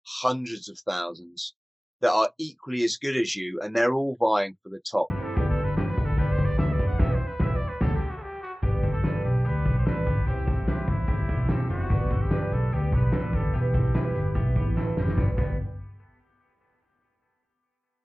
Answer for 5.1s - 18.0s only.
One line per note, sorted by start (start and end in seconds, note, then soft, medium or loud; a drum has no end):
5.10 5.24 B4 loud
5.16 5.36 G3 soft
5.16 5.36 B3 medium
5.16 5.38 C4 soft
5.16 5.37 E4 medium
5.16 5.36 G4 medium
5.16 5.37 C5 medium
5.16 open hi-hat medium
5.23 5.37 A4 loud
5.35 5.54 G1 loud
5.35 5.58 G3 medium
5.35 5.58 B3 medium
5.35 5.58 D4 medium
5.35 5.49 G4 loud
5.35 5.57 G4 loud
5.35 5.58 G4 medium
5.35 5.56 B4 medium
5.35 kick loud
5.35 closed hi-hat medium
5.49 5.66 A4 loud
5.57 5.83 G1 loud
5.57 5.78 C4 medium
5.57 5.78 D4 soft
5.57 5.79 G4 medium
5.57 5.78 A4 medium
5.57 5.78 B4 medium
5.57 closed hi-hat medium
5.64 5.76 B4 loud
5.77 5.98 G3 medium
5.77 6.17 D4 medium
5.77 5.99 D4 medium
5.77 5.83 G4 loud
5.77 5.99 G4 medium
5.77 6.17 B4 loud
5.77 snare loud
5.77 clap loud
5.77 closed hi-hat medium
5.81 5.97 B4 medium
5.89 6.07 B4 loud
5.97 6.56 G1 loud
5.97 6.17 D4 soft
5.97 6.18 G4 medium
5.97 6.18 B4 medium
5.97 kick loud
5.97 closed hi-hat medium
6.05 6.20 A4 loud
6.17 6.39 G3 medium
6.17 6.39 B3 medium
6.17 6.39 D4 medium
6.17 6.39 G4 loud
6.17 6.39 G4 medium
6.17 6.34 B4 loud
6.17 6.38 B4 loud
6.17 kick medium
6.17 closed hi-hat medium
6.32 6.46 C5 loud
6.38 6.60 B3 medium
6.38 6.59 G4 medium
6.38 6.60 G4 medium
6.38 6.59 B4 medium
6.38 kick medium
6.38 closed hi-hat medium
6.42 6.59 D4 medium
6.42 6.58 D5 loud
6.58 6.77 D2 medium
6.58 6.79 G3 medium
6.58 6.80 D4 medium
6.58 6.81 G4 medium
6.58 6.80 A4 medium
6.58 6.78 B4 medium
6.58 6.75 E5 loud
6.58 snare loud
6.58 clap loud
6.58 closed hi-hat medium
6.73 6.86 D5 loud
6.79 6.97 F#1 loud
6.79 7.00 B3 medium
6.79 6.99 D4 soft
6.79 6.99 G4 medium
6.79 7.00 G4 medium
6.79 7.00 B4 medium
6.79 kick medium
6.79 open hi-hat medium
6.87 7.01 F#5 loud
6.99 7.14 E1 loud
6.99 7.14 E3 loud
6.99 7.14 G3 loud
6.99 7.14 B3 loud
6.99 7.14 E4 loud
6.99 7.14 G4 loud
6.99 7.14 G4 medium
6.99 7.15 B4 loud
6.99 7.16 E5 loud
6.99 kick loud
6.99 snare loud
6.99 crash medium
7.14 7.29 C5 loud
7.27 7.43 B4 loud
7.40 7.55 E1 loud
7.40 7.55 G3 loud
7.40 7.55 E4 loud
7.40 7.56 E4 loud
7.40 7.56 G4 loud
7.40 7.55 B4 loud
7.40 7.57 E5 loud
7.40 kick loud
7.40 snare loud
7.44 7.57 B4 loud
7.56 7.70 D5 loud
7.68 7.82 B4 loud
7.81 7.96 D2 loud
7.81 7.95 D3 loud
7.81 7.96 G3 loud
7.81 7.96 D4 loud
7.81 7.96 G4 loud
7.81 7.95 A4 loud
7.81 7.96 A4 loud
7.81 kick loud
7.81 snare loud
7.81 crash medium
7.95 8.11 G4 loud
8.10 8.17 F#4 medium
8.17 8.23 A4 medium
8.22 8.42 G4 loud
8.43 8.52 F#4 loud
8.62 9.21 G1 loud
8.62 8.83 G3 medium
8.62 8.84 B3 medium
8.62 8.84 D4 medium
8.62 8.84 G4 loud
8.62 8.92 G4 medium
8.62 8.84 G4 medium
8.62 8.82 B4 medium
8.62 kick loud
8.62 closed hi-hat medium
8.83 9.04 C4 medium
8.83 9.04 D4 soft
8.83 9.04 G4 soft
8.83 9.04 A4 medium
8.83 9.04 B4 soft
8.83 kick medium
8.83 closed hi-hat medium
8.93 9.22 A4 loud
9.03 9.25 G3 medium
9.03 9.25 D4 medium
9.03 9.43 D4 medium
9.03 9.25 G4 medium
9.03 9.43 B4 medium
9.03 9.24 B4 medium
9.03 snare loud
9.03 closed hi-hat medium
9.24 9.42 B1 medium
9.24 9.48 G4 medium
9.24 9.45 G4 soft
9.24 9.45 B4 soft
9.24 closed hi-hat medium
9.28 9.45 D4 soft
9.44 9.63 D2 medium
9.44 9.65 G3 medium
9.44 9.65 B3 medium
9.44 9.66 D4 medium
9.44 9.65 G4 medium
9.44 9.78 B4 loud
9.44 9.63 B4 medium
9.44 closed hi-hat medium
9.65 9.83 B1 medium
9.65 9.86 B3 medium
9.65 9.85 D4 soft
9.65 9.85 G4 medium
9.65 9.86 G4 medium
9.65 9.86 B4 soft
9.65 kick medium
9.65 closed hi-hat medium
9.79 9.88 C5 medium
9.85 10.04 A1 medium
9.85 10.06 G3 medium
9.85 10.07 D4 medium
9.85 10.06 G4 medium
9.85 10.06 A4 medium
9.85 10.27 B4 loud
9.85 10.04 B4 medium
9.85 snare loud
9.85 closed hi-hat medium
10.05 10.25 G1 medium
10.05 10.27 B3 medium
10.05 10.27 D4 soft
10.05 10.25 G4 medium
10.05 10.27 G4 medium
10.05 10.26 B4 medium
10.05 kick medium
10.05 closed hi-hat medium
10.26 10.88 C2 loud
10.26 10.47 C3 medium
10.26 10.48 E3 medium
10.26 10.47 G3 medium
10.26 10.47 C4 medium
10.26 10.45 E4 medium
10.26 10.47 G4 medium
10.26 10.65 G4 medium
10.26 10.44 C5 medium
10.26 closed hi-hat medium
10.45 10.66 G3 soft
10.45 10.66 C4 soft
10.45 10.68 C4 medium
10.45 10.67 E4 soft
10.45 10.68 A4 medium
10.45 10.67 C5 soft
10.45 kick medium
10.45 closed hi-hat medium
10.67 10.88 C3 medium
10.67 10.88 E3 medium
10.67 10.88 G3 medium
10.67 10.87 C4 medium
10.67 10.87 E4 medium
10.67 11.07 E4 medium
10.67 10.91 G4 medium
10.67 11.06 B4 medium
10.67 10.85 C5 medium
10.67 snare loud
10.67 closed hi-hat medium
10.87 11.06 E2 medium
10.87 11.06 G3 soft
10.87 11.07 C4 soft
10.87 11.08 E4 soft
10.87 11.51 E4 loud
10.87 11.08 C5 soft
10.87 kick loud
10.87 closed hi-hat medium
11.07 11.26 G1 medium
11.07 11.28 G3 medium
11.07 11.28 C4 medium
11.07 11.29 C4 medium
11.07 11.27 E4 medium
11.07 11.28 G4 medium
11.07 11.26 C5 medium
11.07 kick medium
11.07 closed hi-hat medium
11.28 11.64 E1 medium
11.28 11.49 G3 soft
11.28 11.50 B3 medium
11.28 11.49 C4 soft
11.28 11.49 E4 soft
11.28 11.50 G4 medium
11.28 11.49 C5 medium
11.28 kick medium
11.28 closed hi-hat medium
11.49 11.70 C3 medium
11.49 11.70 E3 medium
11.49 11.70 G3 medium
11.49 11.70 C4 medium
11.49 11.71 C4 medium
11.49 11.69 E4 medium
11.49 11.70 G4 medium
11.49 11.70 A4 medium
11.49 11.68 C5 medium
11.49 snare loud
11.49 closed hi-hat medium
11.69 11.87 F#1 medium
11.69 11.88 G3 soft
11.69 11.91 B3 medium
11.69 11.90 C4 soft
11.69 11.90 E4 soft
11.69 12.23 F#4 loud
11.69 11.90 G4 medium
11.69 11.90 C5 medium
11.69 closed hi-hat medium
11.89 12.49 G1 loud
11.89 12.10 G3 medium
11.89 12.12 B3 medium
11.89 12.11 D4 medium
11.89 12.11 G4 loud
11.89 12.10 G4 medium
11.89 12.09 B4 medium
11.89 kick loud
11.89 closed hi-hat medium
12.10 12.32 C4 medium
12.10 12.30 D4 soft
12.10 12.31 G4 soft
12.10 12.32 A4 medium
12.10 12.31 B4 medium
12.10 kick medium
12.10 closed hi-hat medium
12.22 12.55 G4 loud
12.30 12.52 G3 medium
12.30 12.52 D4 medium
12.30 12.71 D4 medium
12.30 12.51 G4 medium
12.30 12.70 B4 medium
12.30 12.50 B4 medium
12.30 snare loud
12.30 clap loud
12.30 closed hi-hat medium
12.51 12.69 B1 medium
12.51 12.71 D4 soft
12.51 12.72 G4 medium
12.51 12.75 A4 medium
12.51 12.72 B4 medium
12.51 closed hi-hat medium
12.71 12.90 D2 medium
12.71 12.92 G3 medium
12.71 12.93 B3 medium
12.71 12.93 D4 medium
12.71 12.92 G4 medium
12.71 12.93 G4 medium
12.71 12.96 G4 medium
12.71 12.90 B4 medium
12.71 closed hi-hat medium
12.91 13.10 B1 medium
12.91 13.14 B3 medium
12.91 13.12 D4 soft
12.91 13.13 G4 soft
12.91 13.13 G4 medium
12.91 13.12 B4 soft
12.91 13.37 B4 loud
12.91 kick medium
12.91 closed hi-hat medium
13.12 13.35 A1 medium
13.12 13.33 G3 medium
13.12 13.34 D4 medium
13.12 13.33 G4 medium
13.12 13.33 A4 medium
13.12 13.31 B4 medium
13.12 snare loud
13.12 clap medium
13.12 closed hi-hat medium
13.32 13.51 G1 medium
13.32 13.54 B3 medium
13.32 13.53 D4 soft
13.32 13.53 G4 medium
13.32 13.53 G4 soft
13.32 13.55 A4 loud
13.32 13.53 B4 medium
13.32 kick medium
13.32 closed hi-hat medium
13.52 14.12 E1 loud
13.52 13.73 E3 medium
13.52 13.74 G3 medium
13.52 13.75 B3 medium
13.52 13.74 E4 medium
13.52 13.74 G4 medium
13.52 14.73 G4 medium
13.52 13.73 B4 medium
13.52 closed hi-hat medium
13.74 13.95 C4 medium
13.74 13.94 E4 soft
13.74 13.94 G4 soft
13.74 13.95 A4 medium
13.74 13.94 B4 soft
13.74 kick loud
13.74 closed hi-hat medium
13.94 14.15 E3 medium
13.94 14.15 G3 medium
13.94 14.15 E4 medium
13.94 14.34 E4 medium
13.94 14.14 G4 medium
13.94 14.33 B4 medium
13.94 14.13 B4 medium
13.94 snare loud
13.94 clap loud
13.94 closed hi-hat medium
14.14 14.36 G1 medium
14.14 14.35 E4 soft
14.14 14.35 G4 medium
14.14 14.35 B4 medium
14.14 closed hi-hat medium
14.35 14.53 B1 medium
14.35 14.56 G3 medium
14.35 14.56 B3 medium
14.35 14.56 E4 medium
14.35 14.56 G4 medium
14.35 14.55 B4 medium
14.35 kick medium
14.35 clap medium
14.35 closed hi-hat medium
14.56 14.91 A1 medium
14.56 14.77 B3 medium
14.56 14.76 E4 medium
14.56 14.77 G4 medium
14.56 14.76 G4 medium
14.56 14.76 B4 medium
14.56 kick medium
14.56 closed hi-hat medium
14.76 14.97 E3 medium
14.76 14.97 G3 medium
14.76 14.97 E4 medium
14.76 14.98 E4 medium
14.76 14.97 G4 loud
14.76 14.97 A4 medium
14.76 14.96 B4 medium
14.76 snare medium
14.76 clap medium
14.97 15.15 F#1 medium
14.97 15.17 B3 medium
14.97 15.17 E4 medium
14.97 15.18 G4 medium
14.97 15.17 G4 medium
14.97 15.17 B4 medium
14.97 snare medium
15.08 snare medium
15.16 15.29 G1 loud
15.16 15.29 G3 medium
15.16 15.29 B3 medium
15.16 15.30 D4 medium
15.16 15.30 G4 medium
15.16 15.31 B4 medium
15.16 kick loud
15.16 snare medium
15.16 clap medium
15.37 15.57 G1 medium
15.37 15.54 G3 medium
15.37 15.57 B3 medium
15.37 15.54 D4 medium
15.37 15.55 G4 medium
15.37 15.55 B4 medium
15.37 kick loud
15.37 clap medium
15.37 crash medium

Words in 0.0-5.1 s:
hundreds of thousands that are equally as good as you and they're all vying for the top.